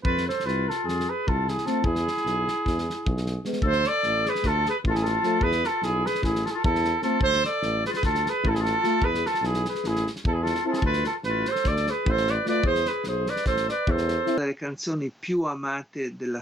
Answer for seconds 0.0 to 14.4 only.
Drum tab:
SD |-oooo-o-oo----ooo-|-oooo-o-ooo--oo-oo|-oo-o-ooo-o--oo-o-|-oo-o-ooooo--oo-o-|
BD |o-----------o-----|o-------o---o-----|o-------o---o-----|o-------o---o-----|

SD |-oo-o-ooooo--oo-o-|-ooooooooooo--oo-o|-oo-o-ooooo--oo-o-|-oo-o-ooooo--oo-o-|
BD |o-------o---o-----|o-----------o-----|o-------o---o-----|o-------o---o-----|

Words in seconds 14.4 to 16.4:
delle canzoni più amate della